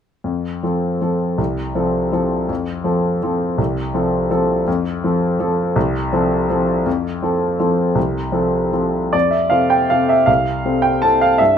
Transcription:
0.24 0.62 F2 soft
0.63 0.98 F3 soft
0.63 0.98 C4 soft
0.63 0.98 A4 soft
1.01 1.35 F3 soft
1.01 1.35 C4 soft
1.01 1.35 A4 soft
1.38 1.74 C2 soft
1.75 2.09 F3 soft
1.75 2.09 C4 soft
1.75 2.10 A4 soft
2.12 2.45 F3 soft
2.12 2.46 C4 soft
2.12 2.46 A4 soft
2.49 2.84 F2 soft
2.84 3.18 F3 soft
2.84 3.19 C4 soft
2.84 3.19 A4 soft
3.23 3.55 F3 soft
3.23 3.55 C4 soft
3.23 3.56 A4 soft
3.58 3.93 C2 soft
3.94 4.27 F3 soft
3.94 4.27 C4 soft
3.94 4.28 A4 soft
4.31 4.63 F3 soft
4.31 4.63 C4 soft
4.31 4.63 A4 soft
4.68 5.02 F2 medium
5.04 5.37 F3 soft
5.04 5.37 C4 soft
5.04 5.37 A4 soft
5.40 5.72 F3 soft
5.40 5.72 C4 soft
5.40 5.72 A4 soft
5.76 6.11 C2 medium
6.13 6.46 F3 soft
6.13 6.46 C4 soft
6.13 6.46 A4 soft
6.50 6.83 F3 soft
6.50 6.83 C4 soft
6.50 6.83 A4 soft
6.86 7.21 F2 medium
7.22 7.56 F3 soft
7.22 7.56 C4 soft
7.22 7.56 A4 soft
7.60 7.92 F3 soft
7.60 7.93 C4 soft
7.60 7.93 A4 soft
7.95 8.31 C2 soft
8.32 8.69 F3 soft
8.32 8.69 C4 soft
8.32 8.69 A4 soft
8.73 9.10 F3 soft
8.73 9.10 C4 soft
8.73 9.10 A4 soft
9.13 9.51 F2 soft
9.13 9.32 D5 medium
9.31 9.51 E5 soft
9.50 9.86 C3 soft
9.50 9.86 C4 soft
9.50 9.87 A4 soft
9.50 9.70 F5 medium
9.70 9.90 G5 medium
9.90 10.25 C3 soft
9.90 10.25 C4 soft
9.90 10.25 A4 soft
9.90 10.09 F5 medium
10.09 10.28 E5 medium
10.26 10.63 C2 soft
10.26 10.83 F5 medium
10.65 10.99 C3 soft
10.65 11.00 C4 soft
10.65 11.00 A4 soft
10.82 11.02 G5 medium
11.02 11.36 C3 soft
11.02 11.36 C4 soft
11.02 11.37 A4 soft
11.02 11.21 A5 medium
11.21 11.40 F5 medium
11.38 11.58 G2 soft
11.38 11.57 E5 medium

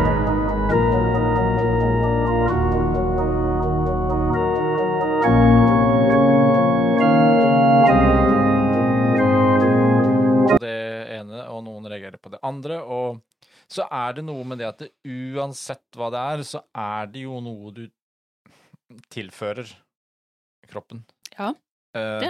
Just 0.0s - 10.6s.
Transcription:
0.00 0.69 G#1 medium
0.00 0.69 G#2 medium
0.00 0.69 B4 loud
0.06 0.26 G#3 medium
0.28 0.47 D#4 medium
0.50 0.68 G#3 medium
0.71 1.57 A#1 medium
0.71 1.57 A#2 medium
0.71 2.46 A#4 loud
0.94 1.13 F#3 medium
1.16 1.35 D#4 medium
1.37 1.56 F#3 medium
1.60 2.47 A#1 medium
1.60 2.47 A#2 medium
1.81 2.02 G#3 soft
2.04 2.24 D4 medium
2.28 2.47 F4 soft
2.50 4.28 D#1 medium
2.50 4.29 D#2 medium
2.50 4.74 F#4 medium
2.73 2.93 D#3 soft
2.96 3.16 F#3 soft
3.19 3.59 D#4 soft
3.64 3.85 D#3 soft
3.88 4.08 F#3 soft
4.11 4.30 D#4 soft
4.34 5.22 A#4 medium
4.57 4.77 D#3 soft
4.79 4.99 F#3 soft
5.02 5.21 D#4 soft
5.24 5.62 A#1 medium
5.24 5.61 A#2 medium
5.24 7.83 A#3 soft
5.24 7.83 C#4 soft
5.24 6.09 C#5 loud
5.69 6.06 C3 medium
6.12 6.49 C#3 medium
6.12 6.97 C#5 medium
6.56 6.93 F3 medium
7.00 7.37 D#3 medium
7.00 7.85 F5 loud
7.43 7.80 C#3 medium
7.88 8.25 C2 medium
7.88 8.25 C3 medium
7.88 10.45 G#3 soft
7.88 10.45 C4 soft
7.88 9.15 D#5 loud
8.30 8.68 G#2 medium
8.75 9.12 A#2 medium
9.18 9.55 G#2 medium
9.18 9.55 C5 medium
9.61 9.99 A#2 medium
9.61 9.98 G#4 medium
10.06 10.43 C3 medium
10.50 10.57 C#2 medium
10.50 10.57 C#3 medium
10.50 10.57 G#3 soft
10.50 10.57 F4 soft
10.50 10.57 D#5 loud

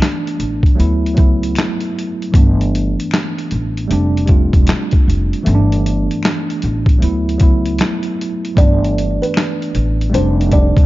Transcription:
0.00 0.68 E3 medium
0.00 0.69 A3 medium
0.00 0.70 B3 medium
0.00 0.71 D4 loud
0.00 finger snap medium
0.00 snare loud
0.00 closed hi-hat medium
0.27 closed hi-hat soft
0.40 0.76 A1 medium
0.40 closed hi-hat medium
0.63 kick medium
0.63 closed hi-hat soft
0.75 1.15 D2 medium
0.75 1.13 F#3 medium
0.75 1.14 A3 medium
0.75 1.15 B3 medium
0.80 1.16 E4 medium
0.80 closed hi-hat medium
1.06 closed hi-hat soft
1.14 2.26 F#3 medium
1.14 2.27 A3 medium
1.14 2.28 B3 medium
1.14 kick medium
1.14 closed hi-hat medium
1.18 1.54 C#2 medium
1.18 2.29 E4 medium
1.43 closed hi-hat medium
1.55 finger snap medium
1.55 snare loud
1.55 closed hi-hat medium
1.60 finger snap medium
1.81 closed hi-hat soft
1.99 closed hi-hat medium
2.22 closed hi-hat soft
2.32 2.94 G1 loud
2.32 3.81 E3 medium
2.32 3.81 A3 medium
2.32 3.82 B3 medium
2.32 kick loud
2.32 closed hi-hat medium
2.37 3.83 D4 medium
2.61 closed hi-hat soft
2.75 closed hi-hat medium
3.00 closed hi-hat soft
3.11 finger snap medium
3.11 snare loud
3.11 closed hi-hat medium
3.15 finger snap medium
3.38 closed hi-hat soft
3.51 3.88 A1 medium
3.51 closed hi-hat medium
3.77 closed hi-hat soft
3.88 4.50 F1 loud
3.88 4.25 G3 medium
3.88 4.26 A3 medium
3.88 4.27 C4 medium
3.88 closed hi-hat medium
3.92 4.28 D4 medium
4.17 closed hi-hat soft
4.26 5.38 G3 medium
4.26 5.39 A3 medium
4.26 5.40 C4 medium
4.26 kick medium
4.26 closed hi-hat medium
4.31 5.40 F4 medium
4.53 4.67 E1 medium
4.53 kick medium
4.53 closed hi-hat medium
4.67 finger snap medium
4.67 snare loud
4.67 closed hi-hat medium
4.70 finger snap medium
4.91 kick medium
4.91 closed hi-hat soft
5.08 5.30 F1 medium
5.08 closed hi-hat medium
5.33 closed hi-hat soft
5.43 6.06 G1 loud
5.43 6.92 E3 medium
5.43 6.93 A3 medium
5.43 6.93 B3 medium
5.43 closed hi-hat medium
5.48 5.55 C#4 medium
5.55 6.98 D4 loud
5.72 closed hi-hat soft
5.86 closed hi-hat medium
6.11 closed hi-hat soft
6.23 finger snap medium
6.23 snare loud
6.23 closed hi-hat medium
6.26 finger snap medium
6.50 closed hi-hat soft
6.62 6.99 A1 medium
6.62 closed hi-hat medium
6.86 kick medium
6.86 closed hi-hat soft
6.98 7.37 F#3 medium
6.98 7.38 A3 medium
6.98 7.38 B3 medium
6.98 closed hi-hat medium
7.03 7.38 D2 medium
7.03 7.39 E4 medium
7.29 closed hi-hat soft
7.38 7.77 C#2 medium
7.38 8.50 F#3 medium
7.38 8.51 A3 medium
7.38 8.51 B3 medium
7.38 kick medium
7.38 closed hi-hat medium
7.43 8.52 E4 medium
7.66 closed hi-hat medium
7.79 finger snap medium
7.79 snare loud
7.79 closed hi-hat medium
7.82 finger snap medium
8.03 closed hi-hat medium
8.21 closed hi-hat medium
8.45 closed hi-hat soft
8.55 9.17 G1 loud
8.55 10.04 E3 medium
8.55 10.05 A3 medium
8.55 10.05 B3 medium
8.55 9.18 D5 medium
8.55 kick loud
8.55 closed hi-hat medium
8.60 10.06 D4 medium
8.84 closed hi-hat soft
8.98 closed hi-hat medium
9.22 10.09 B4 medium
9.22 closed hi-hat soft
9.34 finger snap medium
9.34 snare loud
9.38 finger snap medium
9.38 closed hi-hat medium
9.62 closed hi-hat soft
9.75 10.11 A1 medium
9.75 closed hi-hat medium
10.01 closed hi-hat soft
10.10 10.48 G3 medium
10.10 10.49 A3 medium
10.10 10.50 C4 medium
10.14 10.73 F1 medium
10.14 10.51 D4 medium
10.14 10.49 C5 medium
10.14 closed hi-hat medium
10.41 closed hi-hat soft
10.49 10.86 G3 medium
10.49 10.86 A3 medium
10.49 10.86 C4 medium
10.49 kick medium
10.49 closed hi-hat medium
10.53 10.86 D4 medium
10.53 10.86 D5 medium
10.77 10.86 E1 medium
10.77 kick medium
10.77 closed hi-hat medium

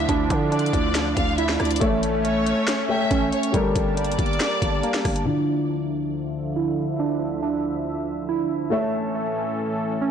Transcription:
0.00 1.77 D3 medium
0.00 1.78 D3 medium
0.00 1.78 F3 medium
0.00 1.77 D4 medium
0.00 1.78 D4 medium
0.00 1.37 E4 medium
0.00 1.78 F4 medium
0.09 0.29 D2 loud
0.09 0.51 D4 loud
0.09 kick loud
0.09 closed hi-hat medium
0.30 0.72 D3 loud
0.30 kick medium
0.30 closed hi-hat medium
0.52 1.81 D4 medium
0.52 1.13 D5 medium
0.52 closed hi-hat soft
0.59 closed hi-hat medium
0.66 closed hi-hat medium
0.73 1.15 D2 loud
0.73 kick loud
0.73 closed hi-hat medium
0.94 finger snap medium
0.94 snare loud
0.94 closed hi-hat medium
1.17 1.58 D2 loud
1.17 1.37 F5 loud
1.17 kick loud
1.17 closed hi-hat medium
1.38 1.81 E4 medium
1.38 1.59 E5 medium
1.38 closed hi-hat medium
1.48 finger snap medium
1.48 snare medium
1.60 1.81 D2 loud
1.60 1.80 D5 medium
1.60 cross-stick medium
1.60 closed hi-hat medium
1.65 closed hi-hat medium
1.71 closed hi-hat medium
1.76 2.86 A3 medium
1.76 closed hi-hat medium
1.81 2.54 A1 loud
1.81 2.23 A3 loud
1.81 3.52 A3 medium
1.81 3.52 C#4 medium
1.81 2.87 A4 medium
1.81 2.87 C#5 medium
1.81 2.88 E5 medium
1.81 kick loud
1.81 closed hi-hat medium
2.03 closed hi-hat medium
2.24 3.54 A3 medium
2.24 2.85 C#5 loud
2.24 closed hi-hat medium
2.47 closed hi-hat medium
2.67 finger snap medium
2.67 snare loud
2.67 closed hi-hat medium
2.89 3.54 A3 medium
2.89 3.53 A4 medium
2.89 3.54 C#5 medium
2.89 3.30 E5 medium
2.89 3.54 G5 medium
3.11 3.32 A1 loud
3.11 3.54 C#4 medium
3.11 kick medium
3.11 closed hi-hat medium
3.32 3.53 C#5 medium
3.32 closed hi-hat medium
3.43 closed hi-hat medium
3.52 3.75 G1 loud
3.52 5.22 G3 medium
3.52 3.96 G3 loud
3.52 5.25 G3 medium
3.52 5.25 A#3 loud
3.52 5.25 D4 medium
3.52 5.23 G4 medium
3.52 5.23 A4 medium
3.52 5.24 A#4 medium
3.52 5.25 A5 medium
3.52 kick loud
3.52 closed hi-hat medium
3.76 4.17 G1 loud
3.76 kick loud
3.76 closed hi-hat medium
3.97 5.27 G3 medium
3.97 5.23 D5 medium
3.97 closed hi-hat medium
4.04 closed hi-hat medium
4.12 closed hi-hat medium
4.19 4.39 G1 loud
4.19 kick loud
4.19 closed hi-hat medium
4.26 closed hi-hat medium
4.33 closed hi-hat soft
4.40 finger snap medium
4.40 snare loud
4.40 closed hi-hat medium
4.62 4.83 G1 loud
4.62 kick loud
4.62 closed hi-hat medium
4.83 5.27 A#3 medium
4.83 closed hi-hat medium
4.94 finger snap medium
4.94 snare loud
5.05 5.26 G1 loud
5.05 kick medium
5.05 cross-stick medium
5.05 closed hi-hat medium
5.05 open hi-hat loud
5.16 closed hi-hat medium
5.25 8.68 D2 medium
5.25 8.67 D3 medium
5.25 8.69 D3 medium
5.25 8.69 F3 medium
5.25 8.68 D4 medium
5.25 5.69 D4 loud
5.25 8.68 E4 medium
5.25 8.69 F4 medium
5.25 8.69 E5 medium
5.70 6.98 D4 medium
6.56 8.28 E4 medium
6.99 7.41 D4 medium
7.42 8.72 D4 medium
8.29 8.72 E4 medium
8.70 10.10 A2 medium
8.70 10.10 E3 medium
8.70 10.10 A3 medium
8.70 9.14 A3 loud
8.70 10.10 C#4 medium
8.70 10.10 A4 medium
8.70 10.10 C#5 medium
8.70 10.10 E5 medium
9.15 10.10 A3 medium
10.01 10.10 C#4 medium

